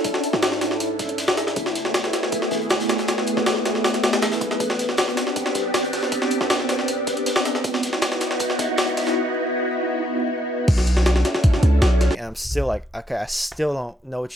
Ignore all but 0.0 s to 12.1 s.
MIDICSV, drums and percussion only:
0, 0, Header, 1, 2, 480
1, 0, Start_track
1, 0, Tempo, 379747
1, 58, Time_signature, 4, 2, 24, 8
1, 15356, End_track
2, 0, Start_track
2, 0, Title_t, "Drums"
2, 54, Note_on_c, 9, 42, 83
2, 55, Note_off_c, 9, 42, 0
2, 55, Note_on_c, 9, 42, 86
2, 57, Note_on_c, 9, 36, 101
2, 177, Note_on_c, 9, 38, 52
2, 182, Note_off_c, 9, 42, 0
2, 184, Note_off_c, 9, 36, 0
2, 297, Note_on_c, 9, 42, 65
2, 303, Note_off_c, 9, 38, 0
2, 419, Note_on_c, 9, 38, 54
2, 423, Note_off_c, 9, 42, 0
2, 537, Note_off_c, 9, 38, 0
2, 537, Note_on_c, 9, 38, 116
2, 537, Note_on_c, 9, 42, 87
2, 539, Note_off_c, 9, 42, 0
2, 539, Note_on_c, 9, 42, 80
2, 541, Note_off_c, 9, 38, 0
2, 541, Note_on_c, 9, 38, 115
2, 658, Note_off_c, 9, 38, 0
2, 658, Note_on_c, 9, 38, 41
2, 665, Note_off_c, 9, 42, 0
2, 775, Note_off_c, 9, 38, 0
2, 775, Note_on_c, 9, 38, 55
2, 775, Note_on_c, 9, 42, 67
2, 780, Note_off_c, 9, 42, 0
2, 780, Note_on_c, 9, 42, 72
2, 897, Note_off_c, 9, 38, 0
2, 897, Note_on_c, 9, 38, 47
2, 907, Note_off_c, 9, 42, 0
2, 1015, Note_on_c, 9, 42, 88
2, 1024, Note_off_c, 9, 38, 0
2, 1028, Note_off_c, 9, 42, 0
2, 1028, Note_on_c, 9, 42, 74
2, 1155, Note_off_c, 9, 42, 0
2, 1255, Note_on_c, 9, 38, 51
2, 1256, Note_on_c, 9, 42, 69
2, 1257, Note_on_c, 9, 36, 93
2, 1260, Note_off_c, 9, 42, 0
2, 1260, Note_on_c, 9, 42, 57
2, 1378, Note_off_c, 9, 42, 0
2, 1378, Note_on_c, 9, 42, 41
2, 1381, Note_off_c, 9, 38, 0
2, 1384, Note_off_c, 9, 36, 0
2, 1495, Note_off_c, 9, 42, 0
2, 1495, Note_on_c, 9, 42, 90
2, 1498, Note_on_c, 9, 38, 95
2, 1509, Note_off_c, 9, 42, 0
2, 1509, Note_on_c, 9, 42, 83
2, 1618, Note_off_c, 9, 38, 0
2, 1618, Note_on_c, 9, 38, 110
2, 1635, Note_off_c, 9, 42, 0
2, 1736, Note_off_c, 9, 38, 0
2, 1736, Note_on_c, 9, 38, 57
2, 1736, Note_on_c, 9, 42, 65
2, 1738, Note_off_c, 9, 42, 0
2, 1738, Note_on_c, 9, 42, 66
2, 1858, Note_off_c, 9, 38, 0
2, 1858, Note_on_c, 9, 38, 42
2, 1865, Note_off_c, 9, 42, 0
2, 1975, Note_on_c, 9, 42, 83
2, 1977, Note_off_c, 9, 42, 0
2, 1977, Note_on_c, 9, 36, 108
2, 1977, Note_on_c, 9, 42, 76
2, 1984, Note_off_c, 9, 38, 0
2, 2098, Note_on_c, 9, 38, 54
2, 2100, Note_off_c, 9, 38, 0
2, 2100, Note_on_c, 9, 38, 36
2, 2103, Note_off_c, 9, 36, 0
2, 2103, Note_off_c, 9, 42, 0
2, 2217, Note_on_c, 9, 42, 65
2, 2220, Note_off_c, 9, 38, 0
2, 2220, Note_on_c, 9, 38, 45
2, 2224, Note_off_c, 9, 42, 0
2, 2224, Note_on_c, 9, 42, 71
2, 2337, Note_off_c, 9, 38, 0
2, 2337, Note_on_c, 9, 38, 49
2, 2350, Note_off_c, 9, 42, 0
2, 2454, Note_off_c, 9, 38, 0
2, 2454, Note_on_c, 9, 38, 110
2, 2454, Note_on_c, 9, 42, 86
2, 2456, Note_off_c, 9, 38, 0
2, 2456, Note_on_c, 9, 38, 117
2, 2460, Note_off_c, 9, 42, 0
2, 2460, Note_on_c, 9, 42, 80
2, 2578, Note_off_c, 9, 38, 0
2, 2578, Note_on_c, 9, 38, 49
2, 2579, Note_off_c, 9, 42, 0
2, 2579, Note_on_c, 9, 42, 37
2, 2695, Note_off_c, 9, 38, 0
2, 2695, Note_off_c, 9, 42, 0
2, 2695, Note_on_c, 9, 38, 58
2, 2695, Note_on_c, 9, 42, 67
2, 2698, Note_off_c, 9, 42, 0
2, 2698, Note_on_c, 9, 42, 74
2, 2820, Note_off_c, 9, 38, 0
2, 2820, Note_on_c, 9, 38, 50
2, 2825, Note_off_c, 9, 42, 0
2, 2933, Note_on_c, 9, 42, 89
2, 2936, Note_off_c, 9, 42, 0
2, 2936, Note_on_c, 9, 42, 83
2, 2937, Note_on_c, 9, 36, 105
2, 2946, Note_off_c, 9, 38, 0
2, 3059, Note_on_c, 9, 38, 51
2, 3062, Note_off_c, 9, 42, 0
2, 3063, Note_off_c, 9, 36, 0
2, 3171, Note_on_c, 9, 42, 81
2, 3179, Note_off_c, 9, 38, 0
2, 3179, Note_on_c, 9, 38, 91
2, 3298, Note_off_c, 9, 42, 0
2, 3303, Note_on_c, 9, 42, 36
2, 3305, Note_off_c, 9, 38, 0
2, 3406, Note_off_c, 9, 42, 0
2, 3406, Note_on_c, 9, 42, 57
2, 3419, Note_off_c, 9, 42, 0
2, 3419, Note_on_c, 9, 38, 114
2, 3419, Note_on_c, 9, 42, 88
2, 3540, Note_off_c, 9, 38, 0
2, 3540, Note_off_c, 9, 42, 0
2, 3540, Note_on_c, 9, 38, 99
2, 3540, Note_on_c, 9, 42, 80
2, 3658, Note_off_c, 9, 38, 0
2, 3658, Note_off_c, 9, 42, 0
2, 3658, Note_on_c, 9, 38, 102
2, 3658, Note_on_c, 9, 42, 76
2, 3771, Note_off_c, 9, 42, 0
2, 3771, Note_on_c, 9, 42, 55
2, 3781, Note_off_c, 9, 38, 0
2, 3781, Note_on_c, 9, 38, 37
2, 3891, Note_off_c, 9, 42, 0
2, 3891, Note_on_c, 9, 42, 80
2, 3898, Note_off_c, 9, 38, 0
2, 3898, Note_off_c, 9, 42, 0
2, 3898, Note_on_c, 9, 38, 102
2, 3898, Note_on_c, 9, 42, 79
2, 4020, Note_off_c, 9, 38, 0
2, 4020, Note_on_c, 9, 38, 51
2, 4025, Note_off_c, 9, 42, 0
2, 4128, Note_on_c, 9, 42, 62
2, 4139, Note_off_c, 9, 42, 0
2, 4139, Note_on_c, 9, 42, 67
2, 4147, Note_off_c, 9, 38, 0
2, 4259, Note_on_c, 9, 38, 55
2, 4265, Note_off_c, 9, 42, 0
2, 4377, Note_off_c, 9, 38, 0
2, 4377, Note_on_c, 9, 38, 114
2, 4377, Note_on_c, 9, 42, 90
2, 4379, Note_off_c, 9, 42, 0
2, 4379, Note_on_c, 9, 42, 79
2, 4383, Note_off_c, 9, 38, 0
2, 4383, Note_on_c, 9, 38, 120
2, 4500, Note_off_c, 9, 38, 0
2, 4500, Note_on_c, 9, 38, 43
2, 4505, Note_off_c, 9, 42, 0
2, 4617, Note_on_c, 9, 42, 70
2, 4619, Note_off_c, 9, 38, 0
2, 4619, Note_off_c, 9, 42, 0
2, 4619, Note_on_c, 9, 38, 55
2, 4619, Note_on_c, 9, 42, 68
2, 4740, Note_off_c, 9, 38, 0
2, 4740, Note_on_c, 9, 38, 47
2, 4745, Note_off_c, 9, 42, 0
2, 4857, Note_off_c, 9, 38, 0
2, 4857, Note_on_c, 9, 38, 98
2, 4860, Note_on_c, 9, 42, 93
2, 4981, Note_off_c, 9, 38, 0
2, 4981, Note_off_c, 9, 42, 0
2, 4981, Note_on_c, 9, 38, 52
2, 4981, Note_on_c, 9, 42, 60
2, 5100, Note_off_c, 9, 38, 0
2, 5100, Note_off_c, 9, 42, 0
2, 5100, Note_on_c, 9, 38, 107
2, 5100, Note_on_c, 9, 42, 78
2, 5101, Note_off_c, 9, 42, 0
2, 5101, Note_on_c, 9, 42, 61
2, 5221, Note_off_c, 9, 38, 0
2, 5221, Note_off_c, 9, 42, 0
2, 5221, Note_on_c, 9, 38, 103
2, 5221, Note_on_c, 9, 42, 79
2, 5333, Note_off_c, 9, 38, 0
2, 5333, Note_off_c, 9, 42, 0
2, 5333, Note_on_c, 9, 38, 104
2, 5333, Note_on_c, 9, 42, 72
2, 5339, Note_off_c, 9, 38, 0
2, 5339, Note_off_c, 9, 42, 0
2, 5339, Note_on_c, 9, 38, 100
2, 5339, Note_on_c, 9, 42, 77
2, 5456, Note_off_c, 9, 38, 0
2, 5456, Note_off_c, 9, 42, 0
2, 5456, Note_on_c, 9, 38, 101
2, 5456, Note_on_c, 9, 42, 82
2, 5461, Note_off_c, 9, 38, 0
2, 5461, Note_on_c, 9, 38, 38
2, 5572, Note_off_c, 9, 42, 0
2, 5572, Note_on_c, 9, 42, 71
2, 5577, Note_on_c, 9, 36, 95
2, 5579, Note_off_c, 9, 42, 0
2, 5579, Note_on_c, 9, 42, 77
2, 5587, Note_off_c, 9, 38, 0
2, 5701, Note_on_c, 9, 38, 50
2, 5704, Note_off_c, 9, 36, 0
2, 5705, Note_off_c, 9, 42, 0
2, 5817, Note_on_c, 9, 36, 107
2, 5817, Note_on_c, 9, 42, 85
2, 5820, Note_off_c, 9, 42, 0
2, 5820, Note_on_c, 9, 42, 94
2, 5827, Note_off_c, 9, 38, 0
2, 5929, Note_on_c, 9, 38, 41
2, 5940, Note_off_c, 9, 38, 0
2, 5940, Note_on_c, 9, 38, 53
2, 5943, Note_off_c, 9, 36, 0
2, 5946, Note_off_c, 9, 42, 0
2, 6058, Note_on_c, 9, 42, 70
2, 6062, Note_off_c, 9, 38, 0
2, 6062, Note_off_c, 9, 42, 0
2, 6062, Note_on_c, 9, 38, 44
2, 6062, Note_on_c, 9, 42, 68
2, 6178, Note_off_c, 9, 38, 0
2, 6178, Note_on_c, 9, 38, 50
2, 6188, Note_off_c, 9, 42, 0
2, 6286, Note_on_c, 9, 42, 87
2, 6293, Note_off_c, 9, 38, 0
2, 6293, Note_on_c, 9, 38, 114
2, 6297, Note_off_c, 9, 38, 0
2, 6297, Note_off_c, 9, 42, 0
2, 6297, Note_on_c, 9, 38, 115
2, 6297, Note_on_c, 9, 42, 86
2, 6418, Note_off_c, 9, 38, 0
2, 6418, Note_on_c, 9, 38, 48
2, 6423, Note_off_c, 9, 42, 0
2, 6430, Note_on_c, 9, 42, 42
2, 6536, Note_off_c, 9, 38, 0
2, 6536, Note_off_c, 9, 42, 0
2, 6536, Note_on_c, 9, 38, 57
2, 6536, Note_on_c, 9, 42, 72
2, 6540, Note_off_c, 9, 42, 0
2, 6540, Note_on_c, 9, 42, 67
2, 6658, Note_off_c, 9, 38, 0
2, 6658, Note_on_c, 9, 38, 48
2, 6666, Note_off_c, 9, 42, 0
2, 6775, Note_on_c, 9, 42, 88
2, 6776, Note_on_c, 9, 36, 110
2, 6778, Note_off_c, 9, 42, 0
2, 6778, Note_on_c, 9, 42, 83
2, 6784, Note_off_c, 9, 38, 0
2, 6898, Note_on_c, 9, 38, 51
2, 6902, Note_off_c, 9, 36, 0
2, 6904, Note_off_c, 9, 42, 0
2, 7009, Note_on_c, 9, 42, 63
2, 7014, Note_off_c, 9, 38, 0
2, 7014, Note_on_c, 9, 38, 57
2, 7015, Note_off_c, 9, 42, 0
2, 7015, Note_on_c, 9, 42, 70
2, 7140, Note_off_c, 9, 38, 0
2, 7141, Note_off_c, 9, 42, 0
2, 7255, Note_on_c, 9, 42, 94
2, 7256, Note_off_c, 9, 42, 0
2, 7256, Note_on_c, 9, 38, 115
2, 7256, Note_on_c, 9, 42, 88
2, 7264, Note_off_c, 9, 38, 0
2, 7264, Note_on_c, 9, 38, 125
2, 7382, Note_off_c, 9, 42, 0
2, 7385, Note_on_c, 9, 42, 44
2, 7390, Note_off_c, 9, 38, 0
2, 7495, Note_on_c, 9, 46, 81
2, 7497, Note_off_c, 9, 42, 0
2, 7497, Note_on_c, 9, 38, 37
2, 7497, Note_on_c, 9, 42, 68
2, 7608, Note_off_c, 9, 42, 0
2, 7608, Note_on_c, 9, 42, 39
2, 7618, Note_off_c, 9, 38, 0
2, 7618, Note_on_c, 9, 38, 38
2, 7622, Note_off_c, 9, 46, 0
2, 7734, Note_off_c, 9, 42, 0
2, 7735, Note_on_c, 9, 42, 86
2, 7736, Note_on_c, 9, 36, 114
2, 7739, Note_off_c, 9, 42, 0
2, 7739, Note_on_c, 9, 42, 86
2, 7744, Note_off_c, 9, 38, 0
2, 7860, Note_on_c, 9, 38, 52
2, 7862, Note_off_c, 9, 36, 0
2, 7865, Note_off_c, 9, 42, 0
2, 7972, Note_on_c, 9, 42, 60
2, 7979, Note_off_c, 9, 42, 0
2, 7979, Note_on_c, 9, 42, 71
2, 7987, Note_off_c, 9, 38, 0
2, 8100, Note_on_c, 9, 38, 58
2, 8105, Note_off_c, 9, 42, 0
2, 8215, Note_on_c, 9, 42, 87
2, 8217, Note_off_c, 9, 38, 0
2, 8217, Note_off_c, 9, 42, 0
2, 8217, Note_on_c, 9, 38, 115
2, 8217, Note_on_c, 9, 42, 89
2, 8222, Note_off_c, 9, 38, 0
2, 8222, Note_on_c, 9, 38, 108
2, 8339, Note_off_c, 9, 38, 0
2, 8339, Note_on_c, 9, 38, 44
2, 8343, Note_off_c, 9, 42, 0
2, 8457, Note_off_c, 9, 38, 0
2, 8457, Note_on_c, 9, 38, 56
2, 8457, Note_on_c, 9, 42, 68
2, 8461, Note_off_c, 9, 42, 0
2, 8461, Note_on_c, 9, 42, 70
2, 8580, Note_off_c, 9, 38, 0
2, 8580, Note_on_c, 9, 38, 47
2, 8588, Note_off_c, 9, 42, 0
2, 8697, Note_on_c, 9, 42, 89
2, 8698, Note_off_c, 9, 42, 0
2, 8698, Note_on_c, 9, 42, 73
2, 8706, Note_off_c, 9, 38, 0
2, 8825, Note_off_c, 9, 42, 0
2, 8936, Note_on_c, 9, 42, 64
2, 8937, Note_off_c, 9, 42, 0
2, 8937, Note_on_c, 9, 42, 70
2, 8938, Note_on_c, 9, 36, 98
2, 8938, Note_on_c, 9, 38, 50
2, 9062, Note_off_c, 9, 42, 0
2, 9062, Note_on_c, 9, 42, 45
2, 9064, Note_off_c, 9, 36, 0
2, 9065, Note_off_c, 9, 38, 0
2, 9179, Note_off_c, 9, 42, 0
2, 9179, Note_on_c, 9, 42, 90
2, 9181, Note_on_c, 9, 38, 104
2, 9185, Note_off_c, 9, 42, 0
2, 9185, Note_on_c, 9, 42, 77
2, 9300, Note_off_c, 9, 38, 0
2, 9300, Note_on_c, 9, 38, 116
2, 9311, Note_off_c, 9, 42, 0
2, 9420, Note_off_c, 9, 38, 0
2, 9420, Note_on_c, 9, 38, 56
2, 9420, Note_on_c, 9, 42, 67
2, 9424, Note_off_c, 9, 42, 0
2, 9424, Note_on_c, 9, 42, 67
2, 9542, Note_off_c, 9, 38, 0
2, 9542, Note_on_c, 9, 38, 44
2, 9551, Note_off_c, 9, 42, 0
2, 9658, Note_on_c, 9, 42, 90
2, 9659, Note_on_c, 9, 36, 111
2, 9660, Note_off_c, 9, 42, 0
2, 9660, Note_on_c, 9, 42, 88
2, 9668, Note_off_c, 9, 38, 0
2, 9776, Note_on_c, 9, 38, 40
2, 9783, Note_off_c, 9, 38, 0
2, 9783, Note_on_c, 9, 38, 55
2, 9785, Note_off_c, 9, 36, 0
2, 9787, Note_off_c, 9, 42, 0
2, 9895, Note_on_c, 9, 42, 70
2, 9900, Note_off_c, 9, 42, 0
2, 9900, Note_on_c, 9, 42, 72
2, 9906, Note_off_c, 9, 38, 0
2, 9906, Note_on_c, 9, 38, 51
2, 10021, Note_off_c, 9, 38, 0
2, 10021, Note_on_c, 9, 38, 53
2, 10026, Note_off_c, 9, 42, 0
2, 10133, Note_off_c, 9, 38, 0
2, 10133, Note_on_c, 9, 38, 118
2, 10138, Note_off_c, 9, 38, 0
2, 10138, Note_on_c, 9, 38, 118
2, 10138, Note_on_c, 9, 42, 88
2, 10139, Note_off_c, 9, 42, 0
2, 10139, Note_on_c, 9, 42, 83
2, 10254, Note_off_c, 9, 42, 0
2, 10254, Note_on_c, 9, 42, 41
2, 10261, Note_off_c, 9, 38, 0
2, 10261, Note_on_c, 9, 38, 52
2, 10372, Note_off_c, 9, 42, 0
2, 10372, Note_on_c, 9, 42, 69
2, 10378, Note_off_c, 9, 38, 0
2, 10378, Note_off_c, 9, 42, 0
2, 10378, Note_on_c, 9, 38, 58
2, 10378, Note_on_c, 9, 42, 74
2, 10502, Note_off_c, 9, 38, 0
2, 10502, Note_on_c, 9, 38, 51
2, 10505, Note_off_c, 9, 42, 0
2, 10612, Note_on_c, 9, 42, 89
2, 10619, Note_on_c, 9, 36, 111
2, 10620, Note_off_c, 9, 42, 0
2, 10620, Note_on_c, 9, 42, 89
2, 10628, Note_off_c, 9, 38, 0
2, 10741, Note_on_c, 9, 38, 54
2, 10745, Note_off_c, 9, 36, 0
2, 10747, Note_off_c, 9, 42, 0
2, 10853, Note_off_c, 9, 38, 0
2, 10853, Note_on_c, 9, 38, 57
2, 10860, Note_on_c, 9, 42, 71
2, 10864, Note_off_c, 9, 42, 0
2, 10864, Note_on_c, 9, 42, 65
2, 10980, Note_off_c, 9, 38, 0
2, 10990, Note_off_c, 9, 42, 0
2, 11093, Note_on_c, 9, 38, 117
2, 11099, Note_off_c, 9, 38, 0
2, 11099, Note_on_c, 9, 38, 118
2, 11099, Note_on_c, 9, 42, 92
2, 11105, Note_off_c, 9, 42, 0
2, 11105, Note_on_c, 9, 42, 86
2, 11213, Note_off_c, 9, 42, 0
2, 11213, Note_on_c, 9, 42, 39
2, 11225, Note_off_c, 9, 38, 0
2, 11339, Note_off_c, 9, 42, 0
2, 11339, Note_on_c, 9, 46, 87
2, 11340, Note_on_c, 9, 38, 36
2, 11340, Note_on_c, 9, 42, 68
2, 11455, Note_off_c, 9, 42, 0
2, 11455, Note_on_c, 9, 42, 42
2, 11461, Note_off_c, 9, 38, 0
2, 11461, Note_on_c, 9, 38, 41
2, 11466, Note_off_c, 9, 46, 0
2, 11581, Note_off_c, 9, 42, 0
2, 11588, Note_off_c, 9, 38, 0
2, 13499, Note_on_c, 9, 36, 108
2, 13499, Note_on_c, 9, 42, 87
2, 13499, Note_on_c, 9, 49, 91
2, 13621, Note_on_c, 9, 38, 56
2, 13625, Note_off_c, 9, 36, 0
2, 13625, Note_off_c, 9, 42, 0
2, 13625, Note_off_c, 9, 49, 0
2, 13740, Note_on_c, 9, 42, 71
2, 13748, Note_off_c, 9, 38, 0
2, 13861, Note_on_c, 9, 38, 53
2, 13866, Note_off_c, 9, 42, 0
2, 13979, Note_off_c, 9, 38, 0
2, 13979, Note_on_c, 9, 38, 117
2, 13979, Note_on_c, 9, 42, 91
2, 14101, Note_off_c, 9, 38, 0
2, 14101, Note_on_c, 9, 38, 49
2, 14106, Note_off_c, 9, 42, 0
2, 14218, Note_off_c, 9, 38, 0
2, 14218, Note_on_c, 9, 38, 57
2, 14218, Note_on_c, 9, 42, 73
2, 14339, Note_off_c, 9, 38, 0
2, 14339, Note_on_c, 9, 38, 51
2, 14345, Note_off_c, 9, 42, 0
2, 14456, Note_on_c, 9, 42, 88
2, 14457, Note_on_c, 9, 36, 109
2, 14466, Note_off_c, 9, 38, 0
2, 14580, Note_on_c, 9, 38, 53
2, 14582, Note_off_c, 9, 42, 0
2, 14584, Note_off_c, 9, 36, 0
2, 14698, Note_on_c, 9, 42, 70
2, 14706, Note_off_c, 9, 38, 0
2, 14825, Note_off_c, 9, 42, 0
2, 14938, Note_on_c, 9, 38, 115
2, 14938, Note_on_c, 9, 42, 91
2, 15065, Note_off_c, 9, 38, 0
2, 15065, Note_off_c, 9, 42, 0
2, 15179, Note_on_c, 9, 38, 37
2, 15179, Note_on_c, 9, 42, 68
2, 15303, Note_off_c, 9, 38, 0
2, 15303, Note_on_c, 9, 38, 40
2, 15306, Note_off_c, 9, 42, 0
2, 15356, Note_off_c, 9, 38, 0
2, 15356, End_track
0, 0, End_of_file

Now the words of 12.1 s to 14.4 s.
it, and I'm still like, okay, I still don't know what